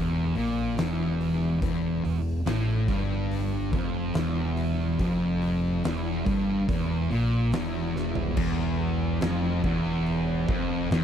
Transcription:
Already playing: fingered electric bass E1, distorted electric guitar E2
0.35 fingered electric bass A#1, distorted electric guitar A#2, open hi-hat
0.76 fingered electric bass E1, distorted electric guitar E2, snare, open hi-hat
1.21 open hi-hat
1.62 fingered electric bass E1, distorted electric guitar E2, kick, open hi-hat
2.04 fingered electric bass E1, distorted electric guitar E2, open hi-hat
2.46 fingered electric bass A1, distorted electric guitar A2, snare, open hi-hat
2.88 fingered electric bass G1, distorted electric guitar G2, kick, open hi-hat
3.31 open hi-hat
3.73 fingered electric bass F1, distorted electric guitar F2, kick, open hi-hat
4.14 fingered electric bass E1, distorted electric guitar E2, snare, open hi-hat
4.57 open hi-hat
4.99 fingered electric bass F1, distorted electric guitar F2, kick, open hi-hat
5.42 open hi-hat
5.84 fingered electric bass E1, distorted electric guitar E2, snare, open hi-hat
6.26 fingered electric bass G1, distorted electric guitar G2, kick, open hi-hat
6.69 fingered electric bass E1, distorted electric guitar E2, kick, open hi-hat
7.11 fingered electric bass A#1, distorted electric guitar A#2, open hi-hat
7.52 fingered electric bass E1, distorted electric guitar E2, snare, open hi-hat
7.96 snare
8.15 floor tom
8.37 fingered electric bass E1, distorted electric guitar E2, kick, crash
8.59 snare
9.21 fingered electric bass F1, distorted electric guitar F2, snare, crash
9.64 fingered electric bass E1, distorted electric guitar E2, kick
10.06 crash
10.48 fingered electric bass F1, distorted electric guitar F2, kick
10.91 fingered electric bass E1, distorted electric guitar E2, snare, crash

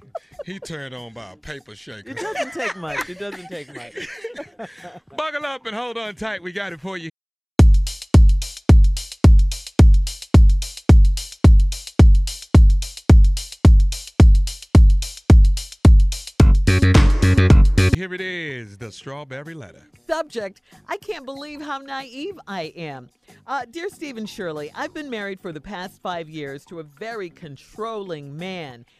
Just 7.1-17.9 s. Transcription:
7.59 kick, closed hi-hat
7.74 closed hi-hat
7.87 open hi-hat
8.02 closed hi-hat
8.14 kick, closed hi-hat
8.29 closed hi-hat
8.42 open hi-hat
8.57 closed hi-hat
8.69 kick, closed hi-hat
8.84 closed hi-hat
8.97 open hi-hat
9.12 closed hi-hat
9.24 kick, closed hi-hat
9.39 closed hi-hat
9.52 open hi-hat
9.67 closed hi-hat
9.79 kick, closed hi-hat
9.94 closed hi-hat
10.07 open hi-hat
10.22 closed hi-hat
10.34 kick, closed hi-hat
10.50 closed hi-hat
10.62 open hi-hat
10.77 closed hi-hat
10.89 kick, closed hi-hat
11.05 closed hi-hat
11.17 open hi-hat
11.32 closed hi-hat
11.44 kick, closed hi-hat
11.60 closed hi-hat
11.72 open hi-hat
11.87 closed hi-hat
11.99 kick, closed hi-hat
12.15 closed hi-hat
12.27 open hi-hat
12.42 closed hi-hat
12.55 kick, closed hi-hat
12.70 closed hi-hat
12.82 open hi-hat
12.97 closed hi-hat
13.10 kick, closed hi-hat
13.25 closed hi-hat
13.37 open hi-hat
13.52 closed hi-hat
13.65 kick, closed hi-hat
13.80 closed hi-hat
13.92 open hi-hat
14.07 closed hi-hat
14.20 kick, closed hi-hat
14.35 closed hi-hat
14.47 open hi-hat
14.62 closed hi-hat
14.75 kick, closed hi-hat
14.90 closed hi-hat
15.02 open hi-hat
15.17 closed hi-hat
15.30 kick, closed hi-hat
15.45 closed hi-hat
15.57 open hi-hat
15.72 closed hi-hat
15.85 kick, closed hi-hat
16.00 closed hi-hat
16.12 open hi-hat
16.27 closed hi-hat
16.40 slap bass F#1, kick, closed hi-hat
16.55 closed hi-hat
16.67 slap bass F#2, open hi-hat
16.82 slap bass F#2, closed hi-hat
16.95 slap bass F#1, kick, snare, closed hi-hat
17.10 closed hi-hat
17.22 slap bass F#2, open hi-hat
17.37 slap bass F#2, closed hi-hat
17.50 slap bass F#1, kick, closed hi-hat
17.65 closed hi-hat
17.77 slap bass F#2, open hi-hat

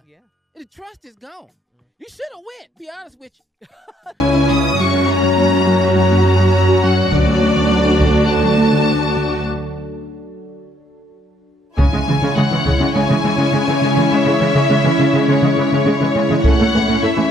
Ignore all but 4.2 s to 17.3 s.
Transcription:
Already playing: cello section C#2, ambient pad G#3 C#4 E4 C#5, viola section C#4 E4, violin section G#5
4.36 synth pluck C#4
4.50 synth pluck C#3, violin section D#6
4.78 cello section F#2, ambient pad F#3 F#4, synth pluck F#3, viola section F#4, violin section C#6
4.94 synth pluck C#4
5.08 synth pluck C#4, violin section A#5
5.23 synth pluck F#3
5.37 synth pluck A#3
5.52 synth pluck F#4
5.67 synth pluck F#3
5.96 synth pluck F#3, violin section A#5
6.11 synth pluck A#3
6.25 synth pluck C#4
6.40 synth pluck F#3
6.69 synth pluck F#4
6.84 synth pluck F#3, violin section F#5
7.12 cello section D2, synth pluck D3, ambient pad D4 A4, viola section D4, violin section D5, taiko
7.27 synth pluck A3
7.41 synth pluck A3
7.56 synth pluck D3
7.71 synth pluck F#3
7.85 synth pluck D4
8.00 synth pluck D3, taiko
8.29 synth pluck D3, violin section A5
8.43 synth pluck F#3
8.58 synth pluck A3
8.73 synth pluck D3
9.02 synth pluck D4
9.17 synth pluck D3
11.78 synth pluck C#3, cello section C#3, viola section G#3 C#4, ambient pad G#3 C#4 E4 C#5, violin section E4 C#5 G#5, taiko
11.93 cello section C#3, viola section G#3, synth pluck C#4
12.08 cello section C#3, synth pluck E3, viola section E3 G#3
12.22 cello section C#3, synth pluck C#3, viola section G#3 C#4
12.36 cello section C#3, viola section G#3, synth pluck G#3, violin section F#5
12.51 cello section C#3, synth pluck E3, viola section E3 G#3
12.65 cello section C#3, synth pluck C#3, viola section G#3 C#4, taiko
12.80 cello section C#3, viola section G#3, synth pluck C#4
12.94 cello section C#3, synth pluck C#3, viola section G#3 C#4, violin section G#5
13.09 cello section C#3, synth pluck E3, viola section G#3
13.23 cello section C#3, viola section E3 G#3, synth pluck G#3
13.37 cello section C#3, synth pluck C#3, viola section G#3 C#4
13.53 cello section C#3, viola section G#3, synth pluck C#4
13.67 cello section C#3, viola section E3 G#3, synth pluck C#4
13.82 cello section C#3, synth pluck C#3, viola section G#3 C#4
13.96 cello section C#3, synth pluck E3, viola section G#3
14.11 cello section C#3, synth pluck C#3, viola section G#3 C#4, violin section E5
14.25 cello section C#3, viola section G#3, synth pluck C#4
14.40 cello section C#3, viola section E3 G#3, synth pluck E3
14.55 cello section C#3, synth pluck C#3, viola section G#3 C#4
14.69 cello section C#3, synth pluck G#3, viola section G#3
14.84 cello section C#3, synth pluck E3, viola section E3 G#3
14.99 cello section C#3, synth pluck C#3, viola section G#3 C#4
15.13 cello section C#3, viola section G#3, synth pluck C#4
15.28 synth pluck C#3, cello section C#3, viola section G#3 C#4, violin section C#5
15.42 cello section C#3, synth pluck E3, viola section G#3
15.57 cello section C#3, viola section E3 G#3, synth pluck G#3
15.72 cello section C#3, synth pluck C#3, viola section G#3 C#4
15.86 cello section C#3, viola section G#3, synth pluck C#4
16.01 cello section C#3, viola section E3 G#3, synth pluck C#4
16.15 cello section C#3, synth pluck C#3, viola section G#3 C#4
16.30 cello section C#3, synth pluck E3, viola section G#3
16.44 cello section A2, viola section A3 C#4, synth pluck A3, ambient pad A3 C#4 E4 C#5, violin section E4 C#5 F#5, taiko
16.59 cello section A2, viola section A3, synth pluck A4
16.74 cello section A2, viola section E3 A3, synth pluck C#4
16.88 cello section A2, synth pluck A3, viola section A3 C#4
17.03 cello section A2, viola section A3, synth pluck E4, violin section E5
17.17 cello section A2, viola section E3 A3, synth pluck C#4

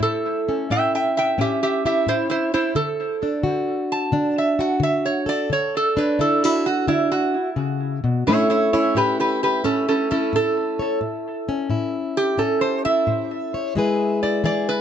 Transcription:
Already playing: steel-string acoustic guitar A3 E4
0.00 steel-string acoustic guitar A2, resonator guitar played with a steel bar A4
0.49 steel-string acoustic guitar C#4
0.70 steel-string acoustic guitar A2 E4, resonator guitar played with a steel bar E5 G5
0.95 resonator guitar played with a steel bar E5 G5
1.17 resonator guitar played with a steel bar E5 G5
1.38 steel-string acoustic guitar A2 C#4, resonator guitar played with a steel bar G4 E5
1.63 resonator guitar played with a steel bar G4 E5
1.85 steel-string acoustic guitar E4, resonator guitar played with a steel bar G4 E5
2.07 steel-string acoustic guitar A2, resonator guitar played with a steel bar E4 C5
2.30 resonator guitar played with a steel bar E4 C5
2.54 resonator guitar played with a steel bar E4 C5, steel-string acoustic guitar E4
2.75 steel-string acoustic guitar D3, resonator guitar played with a steel bar A4
3.23 steel-string acoustic guitar D4
3.43 steel-string acoustic guitar D3 F#4
3.92 resonator guitar played with a steel bar A5
4.12 steel-string acoustic guitar D3 D4
4.38 resonator guitar played with a steel bar E5
4.59 steel-string acoustic guitar F#4, resonator guitar played with a steel bar F#5
4.80 steel-string acoustic guitar D3, resonator guitar played with a steel bar E5
5.06 resonator guitar played with a steel bar C#5
5.26 steel-string acoustic guitar A4, resonator guitar played with a steel bar D5
5.50 steel-string acoustic guitar D3, resonator guitar played with a steel bar C#5
5.77 resonator guitar played with a steel bar A4
5.97 steel-string acoustic guitar D4, resonator guitar played with a steel bar B4
6.19 steel-string acoustic guitar D3 E4, resonator guitar played with a steel bar A4
6.44 resonator guitar played with a steel bar E4, steel-string acoustic guitar F#4
6.66 resonator guitar played with a steel bar F#4
6.88 steel-string acoustic guitar D3 D4, resonator guitar played with a steel bar E4
7.12 resonator guitar played with a steel bar F#4
7.56 steel-string acoustic guitar C#3
8.04 steel-string acoustic guitar B2
8.27 steel-string acoustic guitar A2 A3 C#4 E4, resonator guitar played with a steel bar E4 C#5
8.50 resonator guitar played with a steel bar E4 C#5
8.73 steel-string acoustic guitar C#4, resonator guitar played with a steel bar E4 C#5
8.95 steel-string acoustic guitar A2 E4, resonator guitar played with a steel bar G4 B4
9.20 resonator guitar played with a steel bar G4 B4
9.43 resonator guitar played with a steel bar G4 B4
9.64 steel-string acoustic guitar A2 C#4, resonator guitar played with a steel bar C#4 A4
9.88 resonator guitar played with a steel bar C#4 A4
10.11 resonator guitar played with a steel bar C#4 A4, steel-string acoustic guitar E4
10.33 steel-string acoustic guitar A2, resonator guitar played with a steel bar A4
10.79 steel-string acoustic guitar C#5
11.01 steel-string acoustic guitar A2
11.49 steel-string acoustic guitar C#4
11.70 steel-string acoustic guitar A2 E4
12.17 resonator guitar played with a steel bar G4
12.38 steel-string acoustic guitar A2 C#4, resonator guitar played with a steel bar A4
12.61 resonator guitar played with a steel bar C5
12.85 steel-string acoustic guitar E4, resonator guitar played with a steel bar E5
13.07 steel-string acoustic guitar A2
13.54 steel-string acoustic guitar C#5
13.75 steel-string acoustic guitar E3 G#3 E4 G#4 B4
14.23 steel-string acoustic guitar E4, resonator guitar played with a steel bar D5
14.44 steel-string acoustic guitar E3 G#4, resonator guitar played with a steel bar D5
14.69 resonator guitar played with a steel bar B4

